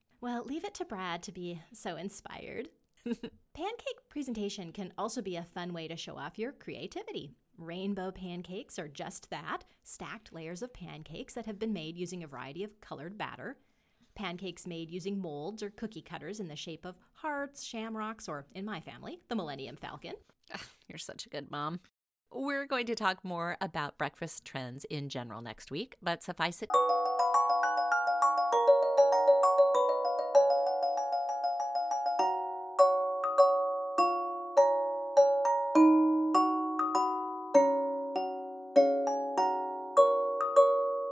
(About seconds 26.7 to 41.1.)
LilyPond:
\new Staff \with { instrumentName = "Music box" } { \time 3/4 \key fis \major \tempo 4 = 100 << { cis'''8. b''16 cis'''8 fis'''8 eis'''8 cis'''8 | ais''8. gis''16 ais''8 cis'''8 b''4 | gis''2~ gis''8 gis''8 | ais''4 cis'''8. dis'''16 cis'''4 |
cis'''4 ais''4 gis''8 ais''8 | b''4 cis'''8. dis'''16 b''4 | ais''2~ ais''8 gis''8 | ais''4 cis'''8. dis'''16 cis'''4 | } \\ { b'16 eis''16 fis''16 eis''16 gis''16 eis''16 gis''16 eis''16 gis''16 eis''16 gis''16 eis''16 | ais'16 cis''16 dis''16 cis''16 fis''16 cis''16 fis''16 cis''16 b'16 dis''16 eis''16 dis''16 | cis''16 eis''16 fis''16 eis''16 gis''16 eis''16 gis''16 eis''16 gis''16 eis''8 eis''16 | <fis' fis''>4 <cis'' fis''>4 <cis'' fis''>4 |
<eis' eis''>4 <cis'' gis''>4 cis''4 | <dis' dis''>4 <fis' fis''>4 <fis' fis''>4 | <cis' cis''>4 <fis' fis''>4 <cis' gis' cis'' eis''>4 | <fis' fis''>4 <ais' cis''>4 <ais' cis''>4 | } >> }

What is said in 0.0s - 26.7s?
Well, leave it to Brad to be so inspired. Pancake presentation can also be a fun way to show off your creativity. Rainbow pancakes are just that stacked layers of pancakes that have been made using a variety of colored batter. Pancakes made using molds or cookie cutters in the shape of hearts, shamrocks, or in my family, the Millennium Falcon. You're such a good mom. We're going to talk more about breakfast trends in general next week, but suffice it